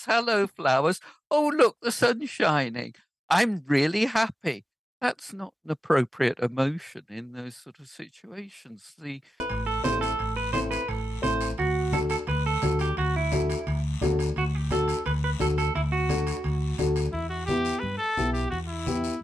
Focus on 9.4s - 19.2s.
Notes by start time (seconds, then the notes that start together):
Already playing: B4
9.50 A1, high conga, high timbale, long guiro
9.66 A4
9.84 A1 C4 E4 A4 C5, high conga, high timbale, low timbale, short guiro
10.01 A4, high timbale, short guiro
10.19 A1, high conga, high timbale, long guiro
10.36 B4
10.53 C4 E4 A4 C5, high conga, high timbale, short guiro
10.71 B4, high timbale, short guiro
10.88 A1 A4, high conga, high timbale, long guiro
11.22 A1 C4 E4 A4 C5, high conga, high timbale, short guiro
11.41 high timbale, short guiro
11.58 D2 F#4, high conga, high timbale, long guiro
11.92 D4 F#4 A4, high conga, high timbale, short guiro
12.10 A4, high timbale, short guiro
12.27 D2 B4, high conga, high timbale, long guiro
12.46 A4
12.62 D2 D4 F#4 A4, high conga, high timbale, short guiro
12.79 G4, high timbale, short guiro
12.97 D2 F#4, high conga, high timbale, long guiro
13.16 E4
13.32 D4 F#4 A4, high conga, high timbale, short guiro
13.50 high timbale, short guiro
13.67 D2, high conga, high timbale, long guiro
14.01 D2 D4 F#4 A4, high conga, high timbale, low timbale, short guiro
14.19 high timbale, short guiro
14.36 D2 F#4, high conga, high timbale, long guiro
14.55 G4
14.70 D4 F#4 A4, high conga, high timbale, short guiro
14.88 high timbale, short guiro
15.06 D2 B4, high conga, high timbale, long guiro
15.24 B4
15.39 D2 D4 F#4 A4, high conga, high timbale, short guiro
15.58 A4, high timbale, short guiro
15.75 D2 E4, high conga, high timbale, long guiro
15.92 F#4
16.09 D4 F#4 A4, high conga, high timbale, short guiro
16.27 high timbale, short guiro
16.44 D2, high conga, high timbale, long guiro
16.78 D2 D4 F#4 A4, high conga, high timbale, short guiro
16.96 high timbale, short guiro
17.12 E2 E4, high conga, long guiro
17.29 F#4
17.46 B3 E4 G4, high conga, short guiro
17.65 short guiro
17.79 G2 B4, high conga, long guiro
17.97 A4
18.17 B1 B3 E4 G4, high conga, short guiro
18.33 G4, short guiro
18.50 E2 F#4, high conga, long guiro
18.68 E4
18.86 B3 E4 G4, high conga, short guiro
19.04 short guiro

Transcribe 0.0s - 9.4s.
Hello, flowers. Oh, look, the sun's shining. I'm really happy. That's not an appropriate emotion in those sort of situations. The